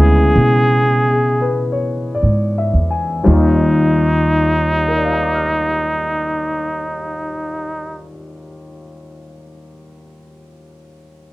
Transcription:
Already playing: D2 C#3 D3 E3 G#3 B3 E4 G#4
0.36 B2
1.10 G#4
1.41 B4
1.72 C#5
2.15 D5
2.23 G#2
2.58 E5
2.74 E2
2.91 G#5
3.24 D#2 D#3 G3 D#4 F4
3.30 D#4
4.88 A#4
4.97 D5
5.04 F5
5.13 A#5
5.23 D6
5.34 F6
5.46 A#6

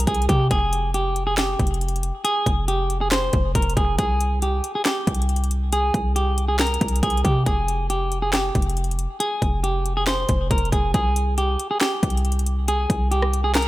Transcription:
0.00 closed hi-hat
0.07 C2 G#4, kick, closed hi-hat
0.15 closed hi-hat
0.22 closed hi-hat
0.29 C3 G4, kick, closed hi-hat
0.51 F1 G#4, kick, closed hi-hat
0.73 closed hi-hat
0.94 G4, closed hi-hat
1.16 closed hi-hat
1.27 G#4
1.38 G4, snare, clap, closed hi-hat
1.59 F1, kick, closed hi-hat
1.67 closed hi-hat
1.74 closed hi-hat
1.81 closed hi-hat
1.88 closed hi-hat
1.96 closed hi-hat
2.03 closed hi-hat
2.25 G#4, closed hi-hat
2.46 F1, kick, closed hi-hat
2.68 G4, closed hi-hat
2.90 closed hi-hat
3.01 G#4
3.11 C5, snare, clap, closed hi-hat
3.33 F1, kick, closed hi-hat
3.55 F1 A#4, kick, closed hi-hat
3.62 closed hi-hat
3.70 closed hi-hat
3.77 F1 G#4, kick, closed hi-hat
3.99 C2 G#4, kick, closed hi-hat
4.21 closed hi-hat
4.42 G4, closed hi-hat
4.64 closed hi-hat
4.75 G#4
4.85 G4, snare, clap, closed hi-hat
5.07 C2, kick, closed hi-hat
5.15 closed hi-hat
5.22 closed hi-hat
5.29 closed hi-hat
5.36 closed hi-hat
5.44 closed hi-hat
5.51 closed hi-hat
5.72 G#4, closed hi-hat
5.94 C2, kick, closed hi-hat
6.16 G4, closed hi-hat
6.38 closed hi-hat
6.48 G#4
6.59 A#4, snare, clap, closed hi-hat
6.67 closed hi-hat
6.74 closed hi-hat
6.81 C2, kick, closed hi-hat
6.88 closed hi-hat
6.96 closed hi-hat
7.03 C2 G#4, kick, closed hi-hat
7.10 closed hi-hat
7.17 closed hi-hat
7.25 C3 G4, kick, closed hi-hat
7.46 F1 G#4, kick, closed hi-hat
7.68 closed hi-hat
7.90 G4, closed hi-hat
8.12 closed hi-hat
8.22 G#4
8.33 G4, snare, clap, closed hi-hat
8.55 F1, kick, closed hi-hat
8.62 closed hi-hat
8.70 closed hi-hat
8.77 closed hi-hat
8.84 closed hi-hat
8.91 closed hi-hat
8.99 closed hi-hat
9.20 G#4, closed hi-hat
9.42 F1, kick, closed hi-hat
9.64 G4, closed hi-hat
9.86 closed hi-hat
9.97 G#4
10.07 C5, snare, clap, closed hi-hat
10.29 F1, kick, closed hi-hat
10.51 F1 A#4, kick, closed hi-hat
10.58 closed hi-hat
10.65 closed hi-hat
10.72 F1 G#4, kick, closed hi-hat
10.94 C2 G#4, kick, closed hi-hat
11.16 closed hi-hat
11.38 G4, closed hi-hat
11.60 closed hi-hat
11.71 G#4
11.81 G4, snare, clap, closed hi-hat
12.03 C2, kick, closed hi-hat
12.10 closed hi-hat
12.17 closed hi-hat
12.25 closed hi-hat
12.32 closed hi-hat
12.39 closed hi-hat
12.46 closed hi-hat
12.68 G#4, closed hi-hat
12.90 C2, kick, closed hi-hat
13.11 G4, closed hi-hat
13.22 cross-stick
13.33 closed hi-hat
13.44 G#4
13.55 A#4, snare, clap, closed hi-hat, reverse cymbal
13.62 closed hi-hat

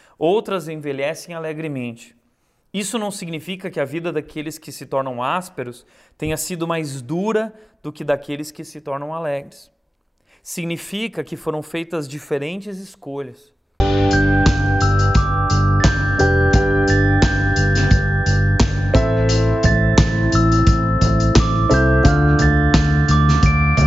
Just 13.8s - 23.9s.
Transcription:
Already playing: G1 G2 D4 G4 B4 G5
14.11 G1 G6, closed hi-hat
14.46 G1, kick, snare, clap, closed hi-hat
14.80 G1 E6, closed hi-hat
14.99 closed hi-hat
15.15 G1 D6, kick, closed hi-hat
15.50 G1, closed hi-hat
15.80 A6, snare
15.84 G1 G6, kick, clap, closed hi-hat
16.18 F1 D4 G4 B4 G5 G6, closed hi-hat
16.53 G1 G2 D4 G4 B4 G5, kick, closed hi-hat
16.88 G1 A6, closed hi-hat
17.22 G1 G6, kick, snare, clap, closed hi-hat
17.56 G1, closed hi-hat
17.75 snare, closed hi-hat
17.91 G1, kick, closed hi-hat
18.26 G1, closed hi-hat
18.60 G1, kick, snare, clap, closed hi-hat
18.94 A1 A2 C4 E4 A4 E5, kick, closed hi-hat
19.29 closed hi-hat
19.63 A1 A6, closed hi-hat, floor tom
19.98 A1, kick, snare, clap, closed hi-hat
20.32 A1 E6, closed hi-hat
20.52 closed hi-hat
20.67 A1, kick, closed hi-hat
21.01 A1, closed hi-hat, floor tom
21.20 closed hi-hat
21.35 A1, kick, snare, clap, closed hi-hat
21.40 D6
21.69 C2 C4 E4 A4 E5, closed hi-hat
21.74 G6
22.03 D2 D3 D4 F4 A4 F5, kick, closed hi-hat
22.08 F6
22.39 D2 A6, closed hi-hat, floor tom
22.74 D2, kick, snare, clap, closed hi-hat
23.08 D2 D6, closed hi-hat
23.28 snare
23.43 D2 D7, kick, closed hi-hat
23.77 D2, closed hi-hat, floor tom

